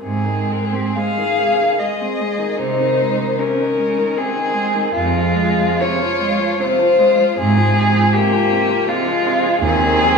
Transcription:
0.01 G#2 C3 C4 G#4
0.25 D#3
0.48 G#3 A#4
0.65 G#4
0.73 C4 G4
0.86 G#4
0.96 G#3 G#4 F5
1.18 D#3
1.39 C3
1.60 D#3
1.79 G#3 G#4 D#5
2.01 C4
2.21 G#3
2.38 D#3
2.58 C3 D#4 C5
2.80 D#3
3.01 G#3
3.19 D#3
3.38 C3 C#4 A#4
3.59 D#3
3.79 G#3
3.98 D#3
4.17 C3 C4 G#4
4.36 D#3
4.54 G#3
4.75 D#3
4.94 F2 C3 G#3 F4
5.14 F3
5.35 G#3
5.59 F3
5.80 C3 F4 C#5
6.02 F3
6.21 G#3
6.40 F3
6.60 C3 F4 C5
6.79 F3
6.99 G#3
7.19 F3
7.37 G#2 C3 C4 G#4
7.57 F3
7.76 C3
7.95 F3
8.13 C3 A#3 G4
8.33 F3
8.53 C3
8.71 F3
8.88 C3 G#3 F4
9.08 F3
9.27 C3
9.46 F3
9.60 D#2 C4 G#4
9.65 C3
9.83 D#3
10.05 F#3

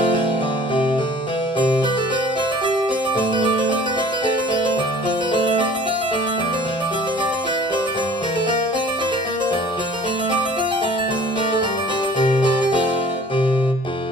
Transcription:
Already playing: F3 A3 C4 F4
0.13 E3
0.41 D3
0.70 C3
0.98 D3
1.27 E3
1.55 C3 C5
1.82 G3 B4
1.97 A4
2.10 C4 B4
2.36 E4 C5
2.51 D5
2.61 G4 E5
2.89 C4 C5
3.05 D5
3.15 A2 C5
3.33 B4
3.42 A3 D5
3.58 C5
3.69 C4 D5
3.86 B4
3.96 E4 C5
4.12 B4
4.22 C4 A4
4.38 C5
4.48 A3 B4
4.65 C5
4.77 D2 D5
5.03 F3 C5
5.21 B4
5.31 A3 C5
5.47 E5
5.58 C4 D5
5.75 E5
5.85 F4 F5
6.01 E5
6.11 A3 D5
6.27 E5
6.38 E2 D5
6.53 C5
6.65 E3
6.80 D5
6.91 G3 E5
7.07 C5
7.17 C4 D5
7.33 C5
7.44 E4 B4
7.70 G3 C5
7.86 D5
7.95 G2 C5
8.21 E3 A#4
8.36 A4
8.46 A#3 A#4
8.73 C4 C5
8.88 D5
8.99 E4 C5
9.12 A#4
9.25 A#3
9.40 C5
9.51 F2 D5
9.77 F3 C5
9.93 A#4
10.04 A3 C5
10.19 E5
10.30 C4 D5
10.45 E5
10.57 F4 F5
10.71 G5
10.81 A3 A#5
10.98 A5
11.09 D2 C5
11.36 A3 D4 A#4
11.52 A4
11.62 G2 A#4
11.77 D5
11.88 G3 D4 C5
12.03 D5
12.15 C3 A#4
12.42 G3 C4 A4
12.61 G4
12.72 F3 A3 C4 F4
13.30 C3
13.85 F2

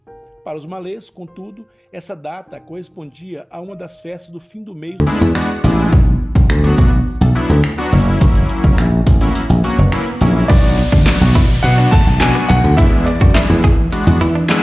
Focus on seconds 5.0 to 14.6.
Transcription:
5.07 G#3 B3 D4 E4
5.21 E2
5.35 G#3 B3 D4 F#4, finger snap
5.64 A1 G#3 B3 D4 E4
5.93 B1, kick, swell
6.35 B1, kick
6.50 D2, finger snap
6.64 F#3 B3 D4 F#4
6.78 B1, kick
7.21 B1 D4 A4
7.35 F#3 B3 D4 E4
7.50 D2
7.64 finger snap
7.78 F#3 B3 D4 F#4
7.92 F#1 F#3 A#3 C#4 E4
8.21 F#1, kick, closed hi-hat
8.35 closed hi-hat
8.49 closed hi-hat
8.64 F#1, kick
8.78 A#1, finger snap, closed hi-hat
9.07 A1, kick, closed hi-hat
9.21 F#3 A#3 C#4 E4, closed hi-hat
9.35 closed hi-hat
9.50 A#1
9.64 F#3 A#3 C#4 F#4, closed hi-hat
9.78 F#1
9.92 F#3 A#3 C#4 E4, finger snap, closed hi-hat
10.21 A#1 F#3 A#3 C#4 E4, closed hi-hat
10.48 B1 F#3 B3 D4 F#4 D5, kick, closed hi-hat, crash, downlifter
10.78 muted clean electric guitar stroke, closed hi-hat
10.92 D2 D4, kick
11.06 F#3 B3 D4 F#4, snare, clap, closed hi-hat
11.21 B1
11.35 B2 E4, kick, closed hi-hat
11.63 B2 F#3 B3 D4 F#4 F#5, muted clean electric guitar stroke, closed hi-hat
11.78 D4
11.91 A3 A5, kick, closed hi-hat
12.07 B1
12.20 B2 F#3 B3 D4 F#4 G#5, muted clean electric guitar stroke, snare, clap, closed hi-hat
12.35 B3
12.48 B1 B3 F#5, closed hi-hat
12.64 D2
12.77 E2 G#3 B3 D4 E4 E5, kick, closed hi-hat
13.06 D5, muted clean electric guitar stroke, closed hi-hat
13.21 F#2 F#4, kick
13.34 G#3 B3 D4 E4 E5, snare, clap, closed hi-hat
13.50 E2
13.64 E3 G#4, kick, closed hi-hat
13.92 G#3 B3 D4 F#4, muted clean electric guitar stroke, closed hi-hat
14.07 E2
14.21 E3 E4, closed hi-hat
14.35 D4
14.49 G#3 B3 D4 E4, muted clean electric guitar stroke, snare, clap, closed hi-hat

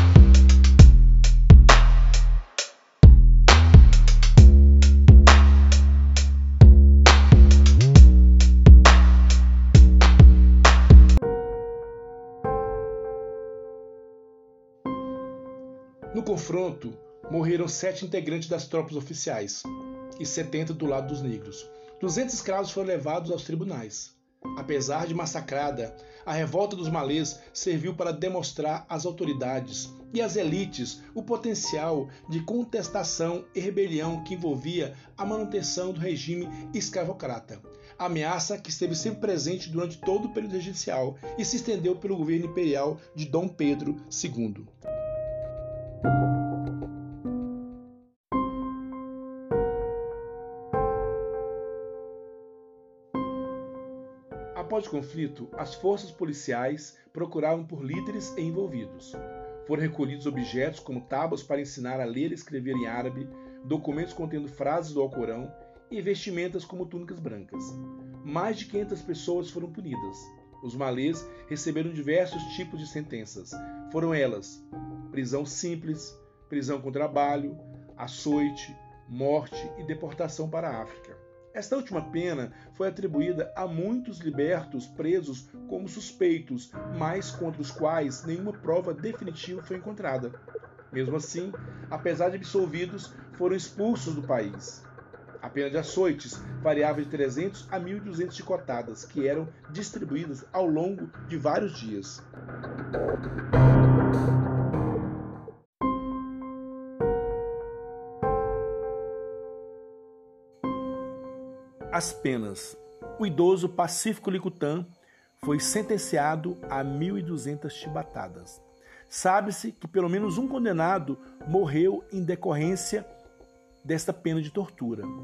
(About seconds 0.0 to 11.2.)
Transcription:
Already playing: F2
0.16 C2, kick
0.34 closed hi-hat
0.49 closed hi-hat
0.64 closed hi-hat
0.79 E1, kick, closed hi-hat
1.24 closed hi-hat
1.50 E1, kick
1.69 clap, closed hi-hat
2.14 closed hi-hat
2.58 closed hi-hat
3.03 E1, kick
3.48 E2, clap, closed hi-hat
3.74 D#1, kick
3.93 closed hi-hat
4.08 closed hi-hat
4.23 closed hi-hat
4.37 C#2, kick, closed hi-hat
4.82 closed hi-hat
5.08 C#2, kick
5.27 clap, closed hi-hat
5.72 closed hi-hat
6.17 closed hi-hat
6.61 C#2, kick
7.06 clap, closed hi-hat
7.32 C#2, kick
7.51 closed hi-hat
7.66 closed hi-hat
7.77 C#3
7.81 closed hi-hat
7.96 B1, kick, closed hi-hat
8.40 closed hi-hat
8.66 B1, kick
8.85 clap, closed hi-hat
9.30 closed hi-hat
9.75 B1, kick, closed hi-hat
10.02 clap
10.20 B1, kick
10.65 clap, closed hi-hat
10.90 B1, kick
11.09 closed hi-hat

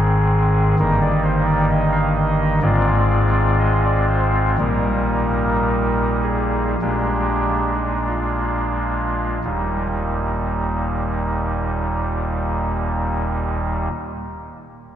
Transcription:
Already playing: G#1 G#2 D#3 C4 G#4
0.79 G1 G2 D#3 A#3 D#4 A#4
1.02 D5
1.24 C5
1.46 D5
1.70 D#5
1.92 F5
2.16 D#5
2.62 G#1 G#2 G#3 C4 F4 D5
3.59 D#5
3.85 D5
4.08 C5
4.58 A#1 A#2 G3 A#3 D#4 A#4
6.23 G#4
6.81 A#1 A#2 G#3 A#3 D4 G4
7.74 D#4
8.07 F4
9.44 D#1 D#2 A#2 G3 A#3 D#4

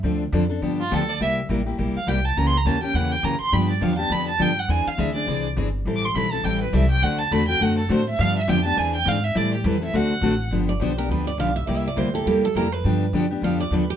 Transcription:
0.03 D2 D3 F3 C4 D4 A4
0.32 F2 D3 F3 C4 D4 A4
0.50 C4 D4 A4
0.62 G2 D3 F3 B3 D4 G4
0.81 F4
0.91 D2 D3 F3 B3 D4 G4 A4
1.10 D5
1.20 C2 C3 G3 A#3 E4 G4 E5
1.49 A1 C3 G3 A#3 E4 G4
1.66 A#3 E4 G4
1.78 A#1 C3 G3 A#3 E4 G4
1.95 F5, muted upright bass stroke
2.07 C2 C3 G3 A#3 E4 G4 G5
2.25 A5
2.37 C#2 C#3 E3 A#3 C#4 G4 A#5
2.47 C6
2.58 A#5
2.65 D#2 C#3 E3 A#3 C#4 G4 A5
2.83 A#3 C#4 G4 G5
2.94 E2 C#3 E3 A#3 C#4 G4 F#5
3.12 G5
3.23 F#2 C#3 E3 A#3 C#4 G4 A#5
3.40 C6, muted upright bass stroke
3.52 G2 D3 F3 B3 D4 G4 B5
3.71 D5
3.81 E2 D3 F3 B3 D4 G4 F5
3.99 B3 D4 G4 A5
4.10 F2 D3 F3 B3 D4 G4 B5
4.29 A5
4.39 G2 D3 F3 B3 D4 G4 G5
4.59 F#5
4.68 E2 E3 C4 D4 G#4 G#5
4.86 F5, muted upright bass stroke
4.98 D2 E3 C4 D4 G#4 E5
5.15 C4 D4 G#4 D5
5.27 C2 E3 C4 D4 G#4
5.56 G1 E3 C4 D4 G#4
5.85 A1 E3 G3 C4 E4 A4
5.96 D6
6.05 C6
6.15 B1 E3 G3 C4 E4 A4 B5
6.32 C4 E4 A4 A5
6.44 A1 E3 G3 C4 E4 A4 G5
6.61 B4
6.73 C2 E3 G3 C4 E4 A4 E5
6.91 G5
7.02 D2 D3 A3 C4 F#4 A4 F#5
7.18 A5
7.31 E2 D3 A3 C4 F#4 A4 B5
7.48 C4 F#4 A4 G5
7.60 F#2 D3 A3 C4 F#4 A4 F#5
7.79 A4
7.89 A2 D3 A3 C4 F#4 A4 C5
8.09 E5
8.19 G2 D3 F3 B3 D4 G4 F5
8.38 E5
8.48 F2 D3 F3 B3 D4 G4 G5
8.65 B3 D4 G4 A5
8.77 E2 E3 C4 D4 G#4 G#5
8.96 G5
9.05 G#2 E3 C4 D4 G#4 F5
9.24 E5
9.35 A2 E3 G3 C4 E4 A4 D5
9.54 G4
9.64 E2 E3 G3 C4 E4 A4 B4
9.81 C4 E4 A4 E5
9.93 D2 D3 A3 C4 F#4 A4 F#5
10.21 A1 D3 A3 C4 F#4 A4
10.51 G1 D3 F3 B3 D4 G4
10.69 D5
10.80 B1 D3 F3 B3 D4 G4 C5
10.98 B3 D4 G4 A#4
11.09 D2 D3 F3 B3 D4 G4 B4
11.27 D5
11.38 B1 D3 F3 B3 D4 G4 F5
11.56 E5
11.67 C2 C3 G3 A#3 E4 G4 D5
11.77 E5
11.88 D5
11.96 D2 C3 G3 A#3 E4 G4 C5
12.14 A#3 E4 G4 A4
12.26 E2 C3 G3 A#3 E4 G4
12.45 A4
12.55 F2 C3 G3 A#3 E4 G4 A#4
12.72 B4
12.84 G2 D3 F3 B3 D4 G4
13.13 F#2 D3 F3 B3 D4 G4
13.30 B3 D4 G4
13.42 F2 D3 F3 B3 D4 G4 F5
13.60 D5
13.71 D#2 D3 F3 B3 D4 G4 B4
13.90 G4

